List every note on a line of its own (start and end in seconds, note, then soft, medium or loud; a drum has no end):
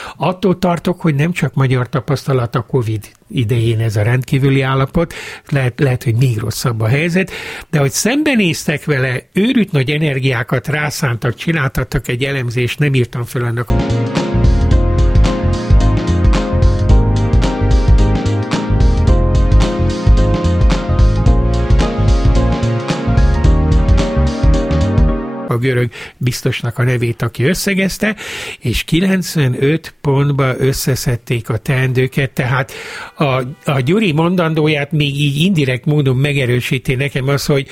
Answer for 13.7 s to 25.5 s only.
13.70 21.22 A#2 medium
13.70 14.69 C#3 medium
13.70 14.16 G#3 loud
13.70 21.22 G#3 medium
13.70 14.69 A#3 medium
13.70 14.16 C4 medium
13.70 14.17 C#4 medium
13.70 14.17 F4 medium
13.70 14.17 A#4 loud
13.79 snare medium
13.90 14.04 A#2 loud
13.90 closed hi-hat medium
13.90 tambourine medium
14.06 closed hi-hat soft
14.16 14.57 G#3 medium
14.16 14.57 C4 medium
14.16 14.58 C#4 medium
14.16 14.58 F4 medium
14.16 14.58 A#4 medium
14.16 snare loud
14.16 clap medium
14.16 closed hi-hat medium
14.16 tambourine medium
14.34 14.42 A#1 medium
14.44 14.58 D#1 loud
14.44 kick loud
14.44 open hi-hat medium
14.61 14.69 E1 medium
14.61 closed hi-hat medium
14.71 15.08 F1 loud
14.71 16.87 F3 medium
14.71 15.12 G#3 medium
14.71 15.13 C4 medium
14.71 16.87 D#4 medium
14.71 15.12 D#4 medium
14.71 15.13 F4 medium
14.71 15.13 C5 medium
14.71 kick loud
14.71 closed hi-hat medium
14.71 tambourine medium
14.98 kick loud
14.98 closed hi-hat medium
14.98 tambourine medium
15.15 15.24 G#1 medium
15.15 kick loud
15.15 closed hi-hat medium
15.25 15.67 G#3 medium
15.25 15.67 C4 medium
15.25 15.67 D#4 medium
15.25 15.67 F4 medium
15.25 15.67 C5 medium
15.25 snare loud
15.25 clap medium
15.25 closed hi-hat medium
15.25 tambourine medium
15.43 15.52 F1 medium
15.53 open hi-hat medium
15.53 tambourine medium
15.70 15.79 G#1 medium
15.70 kick loud
15.70 closed hi-hat medium
15.80 15.95 G#1 loud
15.80 16.21 G#3 medium
15.80 16.21 C4 medium
15.80 16.21 D#4 medium
15.80 16.22 F4 medium
15.80 16.22 C5 medium
15.80 closed hi-hat medium
15.80 tambourine medium
15.97 snare medium
16.07 16.22 F2 loud
16.07 closed hi-hat medium
16.07 tambourine medium
16.24 kick loud
16.24 closed hi-hat soft
16.34 16.76 G#3 medium
16.34 16.76 C4 medium
16.34 16.76 D#4 medium
16.34 16.76 F4 medium
16.34 16.77 C5 medium
16.34 snare medium
16.34 clap medium
16.34 closed hi-hat medium
16.34 tambourine medium
16.53 16.61 F1 medium
16.62 16.76 F#1 loud
16.62 kick loud
16.62 open hi-hat medium
16.79 16.88 G1 medium
16.79 closed hi-hat medium
16.89 17.26 G#1 loud
16.89 17.30 G#3 medium
16.89 19.06 A#3 medium
16.89 17.31 C4 medium
16.89 17.31 D#4 medium
16.89 19.06 G4 medium
16.89 17.31 G4 medium
16.89 17.31 A#4 loud
16.89 kick loud
16.89 closed hi-hat medium
16.89 tambourine medium
17.16 closed hi-hat medium
17.16 tambourine medium
17.33 17.42 A#1 medium
17.33 kick loud
17.33 closed hi-hat medium
17.43 17.85 G#3 medium
17.43 17.85 C4 medium
17.43 17.85 D#4 medium
17.43 17.85 G4 medium
17.43 17.85 A#4 loud
17.43 snare loud
17.43 clap medium
17.43 closed hi-hat medium
17.43 tambourine loud
17.61 17.70 G1 medium
17.71 kick loud
17.71 open hi-hat medium
17.71 tambourine medium
17.88 17.97 G#1 medium
17.88 kick loud
17.88 closed hi-hat medium
17.98 18.13 G#1 loud
17.98 18.39 G#3 loud
17.98 18.40 C4 medium
17.98 18.40 D#4 medium
17.98 18.40 G4 medium
17.98 18.40 A#4 medium
17.98 closed hi-hat medium
17.98 tambourine medium
18.15 snare medium
18.26 18.40 G#2 loud
18.26 closed hi-hat medium
18.26 tambourine medium
18.43 closed hi-hat soft
18.52 18.94 G#3 medium
18.52 18.94 C4 medium
18.52 18.94 D#4 medium
18.52 18.94 G4 medium
18.52 18.95 A#4 loud
18.52 snare loud
18.52 clap medium
18.52 closed hi-hat medium
18.52 tambourine medium
18.70 18.78 G#1 medium
18.80 18.95 D#1 medium
18.80 kick loud
18.80 open hi-hat medium
18.97 19.06 E1 medium
18.97 closed hi-hat medium
19.07 19.44 F1 loud
19.07 21.24 F3 medium
19.07 19.49 G#3 loud
19.07 19.49 C4 medium
19.07 21.24 D#4 medium
19.07 19.49 D#4 medium
19.07 19.49 F4 medium
19.07 19.49 C5 loud
19.07 kick loud
19.07 closed hi-hat medium
19.07 tambourine medium
19.35 kick medium
19.35 closed hi-hat medium
19.35 tambourine medium
19.52 19.60 G#1 loud
19.52 kick loud
19.52 closed hi-hat medium
19.61 20.03 G#3 medium
19.61 20.03 C4 medium
19.61 20.03 D#4 medium
19.61 20.04 F4 medium
19.61 20.04 C5 loud
19.61 snare loud
19.61 clap medium
19.61 closed hi-hat medium
19.61 tambourine loud
19.79 19.88 F1 medium
19.89 open hi-hat medium
19.89 tambourine medium
20.07 20.15 G#1 loud
20.07 kick loud
20.07 closed hi-hat medium
20.17 20.31 G#1 loud
20.17 20.58 G#3 medium
20.17 20.58 C4 medium
20.17 20.58 D#4 medium
20.17 20.58 F4 medium
20.17 20.58 C5 loud
20.17 closed hi-hat medium
20.17 tambourine medium
20.34 snare medium
20.44 20.58 F2 loud
20.44 closed hi-hat medium
20.44 tambourine medium
20.61 kick loud
20.61 closed hi-hat soft
20.71 20.88 F5 medium
20.71 snare loud
20.71 clap medium
20.71 closed hi-hat medium
20.71 tambourine medium
20.89 20.97 F1 medium
20.89 20.99 D#5 medium
20.99 21.13 G#1 medium
20.99 21.15 C5 medium
20.99 kick loud
20.99 open hi-hat medium
21.16 21.24 A1 medium
21.16 21.26 G#4 medium
21.16 closed hi-hat medium
21.26 21.63 A#1 loud
21.26 23.42 C#3 medium
21.26 23.42 G#3 medium
21.26 25.48 A#3 medium
21.26 21.67 A#3 medium
21.26 23.42 C#4 medium
21.26 21.67 C#4 medium
21.26 21.67 F4 medium
21.26 21.67 G#4 medium
21.26 21.68 C5 medium
21.26 kick loud
21.26 closed hi-hat medium
21.26 tambourine medium
21.53 closed hi-hat medium
21.53 tambourine medium
21.70 21.79 C2 medium
21.70 kick loud
21.70 closed hi-hat medium
21.80 22.21 A#3 medium
21.80 22.22 C#4 medium
21.80 22.22 F4 medium
21.80 22.22 G#4 medium
21.80 22.22 D#5 medium
21.80 snare loud
21.80 clap medium
21.80 closed hi-hat medium
21.80 tambourine medium
21.98 22.06 G#1 medium
22.08 kick medium
22.08 open hi-hat medium
22.08 tambourine medium
22.25 22.33 A#1 medium
22.25 kick loud
22.25 closed hi-hat medium
22.35 22.49 A#1 loud
22.35 22.76 A#3 loud
22.35 22.76 C#4 medium
22.35 22.76 F4 medium
22.35 22.76 G#4 medium
22.35 22.77 C5 loud
22.35 closed hi-hat medium
22.35 tambourine medium
22.52 snare medium
22.62 22.76 A#2 loud
22.62 closed hi-hat medium
22.62 tambourine medium
22.80 closed hi-hat soft
22.89 snare loud
22.89 clap medium
22.89 closed hi-hat medium
22.89 tambourine medium
23.07 23.15 A#1 loud
23.07 23.17 F5 medium
23.17 23.31 C#2 loud
23.17 23.33 G#5 medium
23.17 kick loud
23.17 open hi-hat medium
23.34 23.43 D2 medium
23.34 23.61 A#5 medium
23.34 closed hi-hat medium
23.44 23.81 D#2 loud
23.44 25.48 C#3 medium
23.44 25.48 G3 medium
23.44 23.85 A#3 medium
23.44 23.85 C#4 medium
23.44 25.48 D#4 medium
23.44 23.85 D#4 medium
23.44 23.86 G4 medium
23.44 23.86 C#5 loud
23.44 kick loud
23.44 closed hi-hat medium
23.44 tambourine medium
23.72 kick medium
23.72 closed hi-hat medium
23.72 tambourine medium
23.88 23.97 F2 medium
23.88 kick loud
23.88 closed hi-hat medium
23.99 24.39 A#3 medium
23.99 24.40 C#4 medium
23.99 24.40 D#4 medium
23.99 24.40 G4 medium
23.99 24.40 C#5 medium
23.99 snare medium
23.99 clap medium
23.99 closed hi-hat medium
23.99 tambourine loud
24.16 24.25 C#2 medium
24.27 open hi-hat medium
24.27 tambourine medium
24.43 24.52 D#2 medium
24.43 kick loud
24.43 closed hi-hat medium
24.53 24.94 A#3 medium
24.53 24.94 C#4 medium
24.53 24.94 D#4 medium
24.53 24.94 G4 medium
24.53 24.95 C#5 medium
24.53 closed hi-hat medium
24.53 tambourine medium
24.71 24.79 D#2 medium
24.71 snare medium
24.81 24.95 G2 medium
24.81 closed hi-hat medium
24.81 tambourine medium
24.98 25.06 D#2 medium
24.98 kick loud
24.98 closed hi-hat soft
25.08 25.48 A#3 medium
25.08 25.48 C#4 medium
25.08 25.48 D#4 medium
25.08 25.48 G4 medium
25.08 25.48 C#5 medium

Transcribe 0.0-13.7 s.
Attól tartok, hogy nem csak magyar tapasztalat a COVID idején ez a rendkívüli állapot, lehet, lehet, hogy még rosszabb a helyzet, de hogy szembenéztek vele, őrült nagy energiákat rászántak, csináltattak egy elemzést, nem írtam fel annak